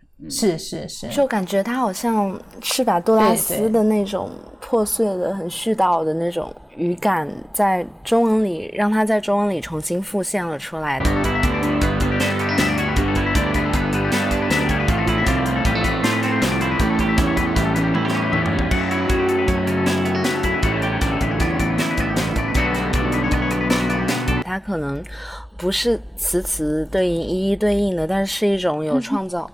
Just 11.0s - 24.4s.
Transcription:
<<
  \new Staff \with { instrumentName = "Clean electric guitar" } { \time 5/4 \key g \lydian \tempo 4 = 156 fis'16 a'16 b'16 e''16 d''16 d''16 b'16 a'16 b'16 a'16 b'16 g'16 b'16 a'16 g'16 b'16 e''16 d''16 cis''16 b'16 | fis'16 a'16 b'16 e''16 d''16 d''16 b'16 a'16 b'16 a'16 b'16 g'16 b'16 a'16 g'16 b'16 e''16 d''16 cis''16 b'16 | f'16 a'16 b'16 e''16 d''16 d''16 b'16 a'16 b'16 a'16 b'16 a'16 c''16 b'16 a'16 c''16 e''16 d''16 c''16 b'16 | g'16 a'16 b'16 e''16 cis''16 cis''16 b'16 a'16 b'16 a'16 b'16 g'16 b'16 a'16 g'16 b'16 e''16 d''16 cis''16 b'16 |
fis''16 e''16 cis''16 b'16 cis''16 g'16 a'16 b'16 cis''16 b'16 cis''16 a'16 cis''16 a'16 cis''16 fis'16 b'16 a'16 e''16 b'16 | fis''16 e''16 d''16 cis''16 d''16 a'16 b'16 cis''16 d''16 cis''16 d''16 b'16 d''16 b'16 d''16 g'16 b'16 a'16 d''16 b'16 | fis''16 e''16 d''16 cis''16 d''16 a'16 b'16 cis''16 d''16 cis''16 d''16 b'16 d''16 b'16 d''16 g'16 b'16 a'16 d''16 b'16 | }
  \new Staff \with { instrumentName = "Overdriven electric guitar" } { \time 5/4 \key g \lydian <g, d g b d'>8 <g b d'>8 <g, d g b d'>8 <g b d'>4 <g b d'>8 <d g b d'>4 <g, d g b d'>8 <g b d'>8 | <g, d g b d'>8 <g b d'>8 <g, d g b d'>8 <g b d'>4 <g b d'>8 <d g b d'>4 <g, d g b d'>8 <g b d'>8 | <a, f a c' f'>8 <a c' f'>8 <a, f a c' f'>8 <a c' f'>4 <a c' f'>8 <f a c' f'>4 <a, f a c' f'>8 <a c' f'>8 | <a, e g cis' e'>8 <g cis' e'>8 <a, e g cis' e'>8 <g cis' e'>4 <g cis' e'>8 <e g cis' e'>4 <a, e g cis' e'>8 <g cis' e'>8 |
<fis a cis' fis'>1~ <fis a cis' fis'>4 | <a, e g cis' e'>1~ <a, e g cis' e'>4 | <b, g b d'>1~ <b, g b d'>4 | }
  \new Staff \with { instrumentName = "Clean electric guitar" } { \time 5/4 \key g \lydian << { g8 e'4. b4 a'8 b16 d'8. fis'8 | r8 e'4. b4 a'8 d'4. | r8 e'4. g16 a8. f'8 c'4 e'8~ | e'8 g'4. g4 e'16 g'16 cis'4. |
r8 e'4. cis'4 e'8 b16 cis'8. e'8~ | e'8 g'4. b4 e'8 b4. | <d a b fis'>8 fis'4. b4 e'16 fis'16 b4 a'8 | } \\ { g,4 d4. g,4. g,4 | g,4 d4. g,4. fis,8 g,8 | a,4 f4. a,4. a,4 | a,4 e4. e,4. a,8 g,8 |
fis,4 fis4. cis4. fis,4 | a,4 d4. e,4. g,8 a,8 | b,4 d4. b,4. b,4 | } >> }
  \new Staff \with { instrumentName = "Fingered electric bass" } { \clef bass \time 5/4 \key g \lydian g,,4 d,4 g,,4 g,4 d,4 | g,,4 d,4 g,,4 g,4 d,4 | a,,4 c,4 a,,4 a,4 c,4 | a,,4 e,4 a,,4 a,4 e,4 |
fis,4 fis,4 fis,2 r8 fis,16 r16 | a,,4 a,,8 a,,8 e,8 a,,8 r8 a,,4 a,,8 | b,,4 b,,4 b,,2 r8 b,,16 r16 | }
  \new DrumStaff \with { instrumentName = "Drums" } \drummode { \time 5/4 <hh bd>8 <hh bd>8 <hh bd>8 hh8 <hh bd>8 <hh bd>8 <hh sn>8 hh8 <hh sn>8 hh8 | <hh bd>8 <hh bd>8 <hh bd>8 <hh bd>8 <hh bd>8 hh8 <hh sn>8 <hh bd>8 <hh sn>8 <hh bd>8 | <hh bd>8 <hh bd>8 <hh bd sn>8 hh8 <hh bd>8 <hh bd>8 <hh sn>8 <hh sn>8 <hh sn>8 hh8 | <hh bd>8 <hh bd>8 <hh bd sn>8 <hh bd>8 <hh bd sn>8 hh8 \tuplet 3/2 { tommh8 sn8 r8 toml8 tomfh8 bd8 } |
<cymc bd>8 hh8 <hh bd>8 hh8 <hh bd>8 hh8 <hh sn>8 hh8 <hh sn>8 <hh bd>8 | <hh bd>8 hh8 <hh bd sn>8 <hh bd>8 <hh bd sn>8 <hh bd>8 <hh sn>8 <hh bd>8 <hh sn>8 <hh bd>8 | <hh bd>8 <hh sn>8 <hh bd>8 hh8 <hh bd>8 hh8 <hh sn>8 hh8 <hh sn>8 <hh bd>8 | }
>>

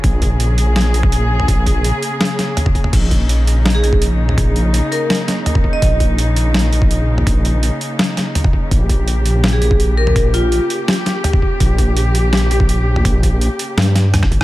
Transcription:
<<
  \new Staff \with { instrumentName = "Vibraphone" } { \time 4/4 \key bes \dorian \tempo 4 = 166 r1 | r1 | r2 r16 aes'16 aes'16 r4 r16 | r4. bes'8 r4. r16 ees''16~ |
ees''8 r2. r8 | r1 | r2 r16 aes'16 aes'16 r8. bes'16 bes'16 | r8 f'8. r2 r8. |
r1 | r1 | }
  \new Staff \with { instrumentName = "Cello section" } { \time 4/4 \key bes \dorian << { aes'1~ | aes'1 | ees'1~ | ees'1~ |
ees'1~ | ees'1 | g'1~ | g'1~ |
g'1~ | g'1 | } \\ { <des bes>1~ | <des bes>1~ | <des bes>1~ | <des bes>1~ |
<des bes>1~ | <des bes>1~ | <des bes>1~ | <des bes>1~ |
<des bes>1~ | <des bes>1 | } >> }
  \new Staff \with { instrumentName = "Detuned saw bass" } { \clef bass \time 4/4 \key bes \dorian bes,,2~ bes,,8 bes,,4. | bes,,8. bes,,8 r2 r8. | bes,,2~ bes,,8 bes,,4. | bes,,8. bes,,8 r2 r8. |
bes,,2~ bes,,8 bes,,4. | bes,,8. bes,,8 r2 r8. | bes,,2~ bes,,8 bes,,4. | bes,,8. bes,,8 r2 r8. |
bes,,2~ bes,,8 bes,,4. | bes,,8. bes,,8 r8. g,4~ g,16 r16 aes,,8 | }
  \new DrumStaff \with { instrumentName = "Drums" } \drummode { \time 4/4 <hh bd>8 <hh bd>8 hh8 hh8 <hh sn>32 hh16. hh16 bd16 hh8. toml16 | <hh bd>8 <hh bd>8 hh8 hh8 <hh sn>32 hh16. <hh sn>8 <hh toml>16 <bd toml>16 <hh bd>16 toml16 | <cymc hh bd>8 <hh bd>8 hh8 hh8 <hh sn>32 hh16. hh16 bd16 hh8. toml16 | <hh bd>8 hh8 hh8 hh8 <hh sn>32 hh16. <hh sn>8 <hh toml>16 <bd toml>16 bd8 |
<hh bd>8 <hh bd>8 hh8 hh8 <hh sn>32 hh16. hh16 bd16 hh8. toml16 | <hh bd>8 hh8 hh8 hh8 <hh sn>32 hh16. <hh sn>8 <hh toml>16 <bd toml>16 bd8 | <hh bd>8 <hh bd>8 hh8 hh8 <hh sn>32 hh16. hh16 bd16 hh8. toml16 | <hh bd>8 hh8 hh8 hh8 <hh sn>32 hh16. <hh sn>8 <hh toml>16 <bd toml>16 bd8 |
<hh bd>8 <hh bd>8 hh8 hh8 <hh sn>32 hh16. hh16 bd16 hh8. toml16 | <hh bd>8 <hh bd>8 hh8 hh8 <hh sn>32 hh16. <hh sn>8 <hh ss toml>16 <bd ss toml>16 <hh bd>8 | }
>>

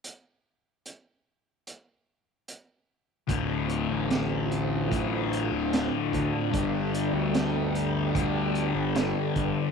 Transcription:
<<
  \new Staff \with { instrumentName = "String machine" } { \time 4/4 \key d \dorian \tempo 4 = 74 << { r1 | <d' a'>1~ | <d' a'>1 | } \\ { r1 | <c' f'>1 | <b g'>1 | } >> }
  \new Staff \with { instrumentName = "Distorted electric guitar" } { \clef bass \time 4/4 \key d \dorian r1 | <d, a, d>2 <d, a, d>2 | <g, d g>2 <g, d g>2 | }
  \new Staff \with { instrumentName = "Picked electric bass" } { \clef bass \time 4/4 \key d \dorian r1 | d,,8. a,,2 d,,8 r16 d,16 r16 | g,,8. d,2 g,,8 r16 g,,16 r16 | }
  \new DrumStaff \with { instrumentName = "Drums" } \drummode { \time 4/4 hh4 hh4 hh4 hh4 | <hh bd>8 hh8 <hh sn>8 hh8 <hh bd>8 hh8 <hh sn>8 <hh bd>8 | <hh bd>8 hh8 <hh sn>8 hh8 <hh bd>8 hh8 <hh sn>8 <hh bd>8 | }
>>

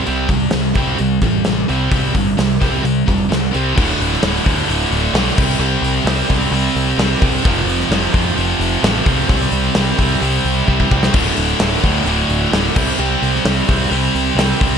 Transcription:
<<
  \new Staff \with { instrumentName = "Distorted electric guitar" } { \clef bass \time 4/4 \key c \lydian \tempo 4 = 130 <c g c'>8 <c g>8 <c g>8 <c g c'>8 <c g>8 <c g>8 <c g>8 <c g c'>8 | <c g c'>8 <c g>8 <c g>8 <c g c'>8 <c g>8 <c g>8 <c g>8 <c g c'>8 | <d, a, d>4 <d, a, d>8 <d, a, d>8 <d, a, d>4 <d, a, d>8 <c g c'>8 | <c g c'>4 <c g c'>8 <c g c'>8 <c g c'>4 <c g c'>8 <c g c'>8 |
<f, c f>4 <f, c f>8 <c f>8 <f, c f>4 <f, c f>8 <f, c f>8 | <c g c'>4 <c g c'>8 <c g c'>8 <c g c'>4 <c g c'>8 <c g c'>8 | <d, a, d>4 <d, a, d>8 <d, a, d>8 <d, a, d>4 <d, a, d>8 <c g c'>8 | <c g c'>4 <c g c'>8 <c g c'>8 <c g c'>4 <c g c'>8 <c g c'>8 | }
  \new Staff \with { instrumentName = "Distorted electric guitar" } { \clef bass \time 4/4 \key c \lydian <c g c'>8 <c g>8 <c g>8 <c g c'>8 <c g>8 <c g>8 <c g>8 <c g c'>8 | <c g c'>8 <c g>8 <c g>8 <c g c'>8 <c g>8 <c g>8 <c g>8 <c g c'>8 | <d, a, d>4 <d, a, d>8 <d, a, d>8 <d, a, d>4 <d, a, d>8 <c g c'>8 | <c g c'>4 <c g c'>8 <c g c'>8 <c g c'>4 <c g c'>8 <c g c'>8 |
<f, c f>4 <f, c f>8 <f, c f>8 <f, c f>4 <f, c f>8 <f, c f>8 | <c g c'>4 <c g c'>8 <c g c'>8 <c g c'>4 <c g c'>8 <c g c'>8 | <d, a, d>4 <d, a, d>8 <d, a, d>8 <d, a, d>4 <d, a, d>8 <c g c'>8 | <c g c'>4 <c g c'>8 <c g c'>8 <c g c'>4 <c g c'>8 <c g c'>8 | }
  \new Staff \with { instrumentName = "Picked electric bass" } { \clef bass \time 4/4 \key c \lydian c,8 c,8 c,8 c,8 c,8 a,,8 a,,8 c,8 | c,8 g,,8 c,8 c,8 c,8 e,,8 c,8 c,8 | d,,8 d,,8 d,,8 d,8 d,,8 d,,8 b,,8 c,8 | c,8 c,8 c,8 c,8 c,8 c,8 c,8 c,8 |
f,,8 f,,8 f,,8 f,8 f,,8 f,,8 a,,8 c,8 | c,8 c,8 c,8 c,8 c,8 c,8 c,8 c,8 | d,,8 d,,8 d,,8 d,8 d,,8 d,,8 d,,8 c,8 | c,8 c,8 c,8 c,8 c,8 c,8 c,8 c,8 | }
  \new DrumStaff \with { instrumentName = "Drums" } \drummode { \time 4/4 hho8 <hho bd>8 <hho sn>8 <hho bd>8 hho8 <hho bd>8 <hho sn>8 hho8 | <hho bd>8 <hho bd>8 <hho sn>8 <hho bd sn>8 hho8 <hho bd>8 <hho sn>8 hho8 | <cymc bd>8 hho16 sn16 <hho sn>8 <hho bd>8 hho8 hho8 <hho sn>8 <cymc bd>8 | r8 hho8 <hho sn>8 <hho bd>8 hho8 hho8 <hho sn>8 <hho bd>8 |
<hho bd>8 hho16 sn16 <hho sn>8 <hho bd>8 hho8 hho8 <hho sn>8 <hho bd>8 | <hho bd>8 hho8 <hho sn>8 <hho bd>8 hho8 hho8 bd16 bd16 bd16 sn16 | <cymc bd>8 hho8 <hho sn>8 <hho bd>8 hho8 hho8 <hho sn>8 <cymc bd>8 | r8 hho16 sn16 <hho sn>8 <hho bd>8 hho8 hho8 <hho sn>8 <hho bd>8 | }
>>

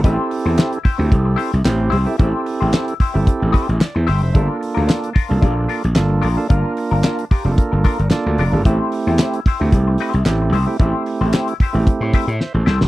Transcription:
<<
  \new Staff \with { instrumentName = "Clean electric guitar" } { \time 4/4 \key a \phrygian \tempo 4 = 111 <e' g' c''>8 r16 <e' g' c''>16 <e' g' c''>8 <e' g' c''>16 r8. <e' g' c''>8 r8 <e' g' c''>8 | <e' g' c''>8 r16 <e' g' c''>16 <e' g' c''>8 <e' g' c''>16 r8. <e' g' c''>8 r8 <e' g' c''>8 | <d' f' bes'>8 r16 <d' f' bes'>16 <d' f' bes'>8 <d' f' bes'>16 r16 <d' f' bes'>8 <d' f' bes'>16 r8. <d' f' bes'>8 | <d' f' bes'>8 r16 <d' f' bes'>16 <d' f' bes'>8 <d' f' bes'>16 r8. <d' f' bes'>8 r8 <d' f' bes'>8 |
<e' g' c''>8 r16 <e' g' c''>16 <e' g' c''>8 <e' g' c''>16 r8. <e' g' c''>8 r8 <e' g' c''>8 | <e' g' c''>8 r16 <e' g' c''>16 <e' g' c''>8 <e' g' c''>16 r8. <e' g' c''>8 r8 <e' g' c''>8 | }
  \new Staff \with { instrumentName = "Tonewheel organ" } { \time 4/4 \key a \phrygian << { r1 | r2. d''16 <c'' e''>16 <e'' g''>16 <c'' e''>16~ | <c'' e''>16 r2. r8. | r4. g'8 bes'4 d''4 |
r1 | r2. <c'' e''>16 <a' c''>16 a'16 <e' g'>16 | } \\ { <c' e' g' a'>4. r16 <c' e' g' a'>4 r16 <c' e' g' c''>8 r16 <c' e' g' a'>16 | <c' e' g' a'>4. r16 <c' e' g' a'>4 r4 r16 | <a bes d' f' a'>4. r16 <bes d' f' a'>4 r16 <bes d' f' a'>8 r16 <bes d' f' a'>16 | <bes d' f' bes'>4. r16 <bes d' f' g' a'>4 r16 <bes d' f' a'>8 r16 <bes d' f' a'>16 |
<a c' e' g'>4. r16 <a c' e' g'>4 r16 <a c' e' g'>8 r16 <a c' e' g'>16 | <a c' e' g'>4. r16 <a c' e' g'>4 r4 r16 | } >> }
  \new Staff \with { instrumentName = "Slap bass" } { \clef bass \time 4/4 \key a \phrygian a,,16 r8 e,16 r8. d,16 c,8 r16 c,16 a,,8 c,16 r16 | a,,16 r8 a,,16 r8. g,,16 r16 a,,16 r16 a,,16 r16 e,16 g,,16 f,,16 | g,,16 r8 d,16 r8. c,16 bes,,8 r16 bes,,16 g,,8 bes,,16 r16 | g,,16 r8 g,,16 r8. f,,16 r16 g,,16 r16 g,,16 r16 d,16 f,,16 g,,16 |
a,,16 r8 e,16 r8. d,16 c,8 r16 c,16 a,,8 c,16 r16 | a,,16 r8 a,,16 r8. a,,16 r16 a,16 r16 a,16 r16 a,,16 c,16 f,,16 | }
  \new DrumStaff \with { instrumentName = "Drums" } \drummode { \time 4/4 <hh bd>8 hho8 <hc hh sn>16 hh16 <hho bd>8 <hh bd>8 hho16 hh16 <hc hh sn>8 hho8 | <hh bd>8 hho8 <hc hh sn>16 hh16 <hho bd>8 <hh bd>8 <hho bd>16 hh16 <hc hh sn>8 hho8 | <hh bd>8 hho8 <hc hh sn>16 hh16 <hho bd>8 <hh bd>8 hho16 hh16 <hc hh sn>8 hho8 | <hh bd>8 hho8 <hc hh sn>16 hh16 <hho bd>8 <hh bd>8 <hho bd>16 hh16 <hc hh sn>8 hho8 |
<hh bd>8 hho8 <hc hh sn>16 hh16 <hho bd>8 <hh bd>8 hho16 hh16 <hc hh sn>8 hho8 | <hh bd>8 hho8 <hc hh sn>16 hh16 <hho bd>8 <hh bd>8 <hho bd>16 hh16 sn8 sn16 sn16 | }
>>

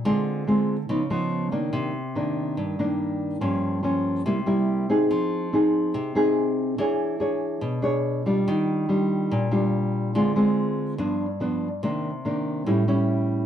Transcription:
\new Staff \with { instrumentName = "Nylon-string guitar" } { \time 4/4 \key c \minor \tempo 4 = 143 << { <aes c' f'>4 <aes c' f'>8 r8 <f ces' ees'>8 <f ces' ees'>4 <ees bes d'>8~ | <ees bes d'>8 r8 <ees bes d'>4. <ees bes d'>4. | <f bes des'>4 <f bes des'>4 <g bes e'>8 <g bes e'>4 <c' ees' aes'>8~ | <c' ees' aes'>4 <c' ees' aes'>4. <c' ees' aes'>4. |
<d' gis' cis''>4 <d' gis' cis''>4. <d' gis' cis''>4 <g d' f'>8~ | <g d' f'>4 <g d' f'>4. <g d' f'>4. | <aes c' f'>8 <aes c' f'>4. <f b d'>8 r8 <f b d'>8 r8 | <ees bes d'>8 r8 <ees bes d'>4 <g cis' e'>8 <g cis' e'>4. | } \\ { d2 des2 | c2 g,2 | g,2 c2 | f2 c2 |
e2 b,2 | ees2 bes,2 | d2 g,2 | c2 a,2 | } >> }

